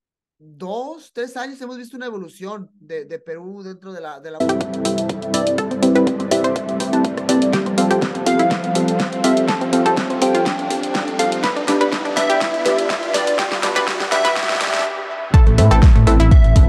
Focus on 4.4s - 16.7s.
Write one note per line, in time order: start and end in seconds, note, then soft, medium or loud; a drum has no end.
4.40 14.81 G3 medium
4.40 11.39 C4 medium
4.40 7.49 E4 medium
4.40 7.49 A4 medium
4.40 5.35 E5 loud
4.40 5.54 E5 medium
4.40 riser medium
4.49 5.49 G4 medium
4.49 closed hi-hat soft
4.61 kick loud
4.61 closed hi-hat soft
4.74 closed hi-hat soft
4.85 5.31 C4 medium
4.85 5.31 E4 medium
4.85 5.31 G4 medium
4.85 5.31 B4 medium
4.85 5.31 E5 medium
4.85 open hi-hat loud
4.98 closed hi-hat soft
5.09 kick loud
5.09 closed hi-hat soft
5.22 closed hi-hat soft
5.34 5.47 C4 medium
5.34 5.47 E4 medium
5.34 5.47 G4 medium
5.34 5.47 B4 medium
5.34 5.58 D5 medium
5.34 5.47 E5 loud
5.34 open hi-hat loud
5.47 closed hi-hat medium
5.58 5.67 A4 loud
5.58 7.51 D5 medium
5.58 kick loud
5.58 closed hi-hat soft
5.71 5.79 C4 medium
5.71 closed hi-hat soft
5.82 5.91 C4 medium
5.82 5.91 E4 medium
5.82 5.91 G4 medium
5.82 5.91 B4 medium
5.82 5.91 E5 medium
5.82 open hi-hat loud
5.95 6.03 C4 medium
5.95 6.03 E4 medium
5.95 6.03 G4 medium
5.95 6.03 B4 medium
5.95 6.03 B4 loud
5.95 6.03 G5 medium
5.95 closed hi-hat soft
6.07 6.16 C4 medium
6.07 kick loud
6.07 closed hi-hat soft
6.20 6.28 C4 medium
6.20 closed hi-hat soft
6.31 6.40 C4 medium
6.31 6.40 E4 medium
6.31 6.40 G4 medium
6.31 6.40 B4 medium
6.31 6.40 E5 loud
6.31 7.30 E5 loud
6.31 cross-stick medium
6.31 open hi-hat loud
6.44 7.44 C5 medium
6.44 closed hi-hat soft
6.56 kick loud
6.56 closed hi-hat soft
6.69 closed hi-hat soft
6.80 6.91 C4 medium
6.80 6.91 E4 medium
6.80 6.91 G4 medium
6.80 6.91 B4 medium
6.80 6.91 G5 medium
6.80 kick medium
6.80 open hi-hat loud
6.93 7.00 C4 medium
6.93 7.00 E4 medium
6.93 7.00 G4 medium
6.93 7.00 B4 medium
6.93 7.00 A5 medium
6.93 closed hi-hat soft
7.05 kick loud
7.05 closed hi-hat soft
7.17 cross-stick medium
7.17 closed hi-hat soft
7.29 7.37 C4 medium
7.29 7.37 E4 medium
7.29 7.37 G4 medium
7.29 7.37 B4 medium
7.29 7.53 D5 loud
7.29 7.37 A5 medium
7.29 open hi-hat loud
7.42 closed hi-hat medium
7.53 11.40 F3 medium
7.53 7.62 G4 loud
7.53 11.40 A4 medium
7.53 11.40 C5 medium
7.53 kick loud
7.53 snare soft
7.53 closed hi-hat soft
7.66 7.74 C4 medium
7.66 closed hi-hat soft
7.78 7.86 C4 medium
7.78 7.86 F4 medium
7.78 7.86 G4 medium
7.78 7.86 A4 medium
7.78 7.86 F5 loud
7.78 open hi-hat loud
7.91 7.98 C4 medium
7.91 7.98 F4 medium
7.91 7.98 G4 medium
7.91 7.98 G4 loud
7.91 7.98 A4 medium
7.91 7.98 G5 medium
7.91 closed hi-hat medium
8.02 8.11 C4 medium
8.02 kick loud
8.02 snare soft
8.02 closed hi-hat soft
8.15 8.23 C4 medium
8.15 closed hi-hat soft
8.26 8.35 C4 medium
8.26 8.35 F4 medium
8.26 8.35 G4 medium
8.26 8.35 A4 medium
8.26 8.35 F5 loud
8.26 9.26 F5 loud
8.26 open hi-hat loud
8.39 9.39 E4 loud
8.39 closed hi-hat soft
8.51 kick loud
8.51 snare soft
8.51 closed hi-hat medium
8.64 closed hi-hat soft
8.75 9.21 C4 medium
8.75 9.21 F4 medium
8.75 9.21 G4 medium
8.75 9.21 A4 medium
8.75 9.21 F5 medium
8.75 open hi-hat loud
8.88 closed hi-hat soft
9.00 kick loud
9.00 snare medium
9.00 closed hi-hat soft
9.13 closed hi-hat soft
9.24 9.37 C4 medium
9.24 9.37 F4 medium
9.24 9.37 G4 medium
9.24 9.37 A4 medium
9.24 9.48 E5 loud
9.24 9.37 F5 loud
9.24 open hi-hat loud
9.37 closed hi-hat medium
9.48 9.57 A4 loud
9.48 kick loud
9.48 snare medium
9.48 closed hi-hat medium
9.61 9.69 C4 medium
9.61 closed hi-hat soft
9.73 9.81 C4 medium
9.73 9.81 F4 medium
9.73 9.81 G4 medium
9.73 9.81 A4 medium
9.73 9.81 F5 loud
9.73 open hi-hat loud
9.86 9.93 C4 medium
9.86 9.93 F4 medium
9.86 9.93 G4 medium
9.86 9.93 A4 medium
9.86 9.93 A4 loud
9.86 9.93 G5 medium
9.86 closed hi-hat medium
9.97 10.06 C4 medium
9.97 kick loud
9.97 snare medium
9.97 closed hi-hat soft
10.10 10.18 C4 medium
10.10 closed hi-hat soft
10.22 10.30 C4 medium
10.22 10.30 F4 medium
10.22 10.30 G4 medium
10.22 10.30 A4 medium
10.22 10.30 F5 loud
10.22 11.21 G5 loud
10.22 open hi-hat loud
10.35 11.34 F4 loud
10.35 closed hi-hat medium
10.46 kick loud
10.46 snare medium
10.46 closed hi-hat medium
10.59 closed hi-hat soft
10.70 11.16 C4 medium
10.70 11.16 F4 medium
10.70 11.16 G4 medium
10.70 11.16 A4 medium
10.70 11.16 F5 medium
10.70 kick medium
10.70 open hi-hat loud
10.83 closed hi-hat medium
10.95 kick loud
10.95 snare medium
10.95 closed hi-hat medium
11.08 closed hi-hat soft
11.19 11.32 C4 medium
11.19 11.32 F4 medium
11.19 11.32 G4 medium
11.19 11.32 A4 medium
11.19 11.44 F5 loud
11.19 11.32 F5 loud
11.19 open hi-hat loud
11.32 closed hi-hat medium
11.43 14.82 B3 medium
11.43 14.82 D4 medium
11.43 14.82 B4 medium
11.43 11.52 B4 loud
11.43 14.82 D5 medium
11.43 kick loud
11.43 snare medium
11.43 closed hi-hat medium
11.56 11.64 D4 medium
11.56 closed hi-hat soft
11.68 11.76 D4 medium
11.68 11.77 D4 medium
11.68 11.76 G4 medium
11.68 11.76 B4 loud
11.68 snare medium
11.68 open hi-hat loud
11.81 11.88 D4 medium
11.81 11.88 G4 medium
11.81 11.89 B4 medium
11.81 11.88 D5 medium
11.81 closed hi-hat medium
11.92 12.01 D4 medium
11.92 kick loud
11.92 snare medium
11.92 closed hi-hat medium
12.05 12.13 D4 medium
12.05 closed hi-hat soft
12.17 12.25 D4 medium
12.17 12.25 G4 medium
12.17 12.25 B4 loud
12.17 13.16 E5 loud
12.17 snare medium
12.17 open hi-hat loud
12.30 13.29 G4 loud
12.30 closed hi-hat medium
12.41 kick loud
12.41 snare medium
12.41 closed hi-hat medium
12.54 closed hi-hat soft
12.65 13.12 D4 medium
12.65 13.12 G4 medium
12.65 13.12 B4 medium
12.65 snare medium
12.65 open hi-hat loud
12.78 closed hi-hat medium
12.90 kick loud
12.90 snare medium
12.90 closed hi-hat medium
13.03 closed hi-hat soft
13.14 13.27 D4 loud
13.14 13.27 G4 medium
13.14 13.27 B4 loud
13.14 13.39 D5 loud
13.14 snare medium
13.14 open hi-hat loud
13.27 closed hi-hat medium
13.39 13.47 G4 loud
13.39 kick loud
13.39 snare medium
13.39 closed hi-hat medium
13.52 13.59 G3 medium
13.52 snare medium
13.52 closed hi-hat soft
13.63 13.72 G3 medium
13.63 13.71 D4 medium
13.63 13.71 G4 medium
13.63 13.71 B4 loud
13.63 snare medium
13.63 open hi-hat loud
13.76 13.83 D4 medium
13.76 13.83 G4 medium
13.76 13.84 B4 medium
13.76 13.83 D5 medium
13.76 snare medium
13.76 closed hi-hat medium
13.87 13.96 G3 medium
13.87 kick loud
13.87 snare loud
13.87 closed hi-hat medium
14.00 14.08 G3 medium
14.00 snare medium
14.00 closed hi-hat soft
14.12 14.20 G3 medium
14.12 14.20 D4 medium
14.12 14.20 G4 medium
14.12 14.20 B4 loud
14.12 14.81 E5 loud
14.12 snare loud
14.12 open hi-hat loud
14.25 14.85 B4 loud
14.25 snare medium
14.25 closed hi-hat medium
14.36 kick loud
14.36 snare loud
14.36 closed hi-hat medium
14.43 snare medium
14.49 snare loud
14.49 closed hi-hat soft
14.55 snare medium
14.61 14.72 D4 medium
14.61 14.72 G4 medium
14.61 14.72 D5 medium
14.61 kick medium
14.61 snare loud
14.61 open hi-hat loud
14.67 snare medium
14.73 14.81 D4 medium
14.73 14.81 G4 medium
14.73 14.81 E5 loud
14.73 snare medium
14.73 closed hi-hat medium
14.79 snare medium
15.34 16.69 A3 medium
15.34 16.69 C4 medium
15.34 16.69 E4 medium
15.34 15.42 A4 loud
15.34 16.69 A4 medium
15.34 kick loud
15.34 closed hi-hat medium
15.47 15.60 A1 medium
15.47 15.54 A3 medium
15.47 closed hi-hat soft
15.58 15.69 A2 loud
15.58 15.67 A3 medium
15.58 15.66 C4 medium
15.58 15.66 E4 medium
15.58 15.66 A4 medium
15.58 15.66 B4 medium
15.58 15.66 E5 loud
15.58 open hi-hat loud
15.71 15.81 A1 medium
15.71 15.78 C4 medium
15.71 15.78 E4 medium
15.71 15.78 A4 medium
15.71 15.79 A4 loud
15.71 15.78 B4 medium
15.71 15.78 G5 medium
15.71 cross-stick medium
15.71 closed hi-hat medium
15.83 15.91 A3 medium
15.83 kick loud
15.83 snare loud
15.83 closed hi-hat medium
15.95 16.05 A2 medium
15.95 16.03 A3 medium
15.95 closed hi-hat soft
16.07 16.18 A1 loud
16.07 16.16 A3 medium
16.07 16.15 C4 medium
16.07 16.15 E4 medium
16.07 16.15 A4 medium
16.07 16.15 B4 medium
16.07 16.15 E5 loud
16.07 cross-stick medium
16.07 open hi-hat loud
16.20 16.30 A1 medium
16.20 16.69 E4 loud
16.20 closed hi-hat medium
16.31 16.69 E5 loud
16.31 kick loud
16.31 closed hi-hat medium
16.44 16.54 A1 medium
16.44 closed hi-hat soft
16.56 16.67 G1 loud
16.56 16.69 C4 medium
16.56 16.69 E4 medium
16.56 16.69 A4 medium
16.56 16.69 B4 medium
16.56 16.69 E5 medium
16.56 kick medium
16.56 open hi-hat loud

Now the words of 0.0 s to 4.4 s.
dos, tres años hemos visto una evolución de, de Perú dentro de la, de la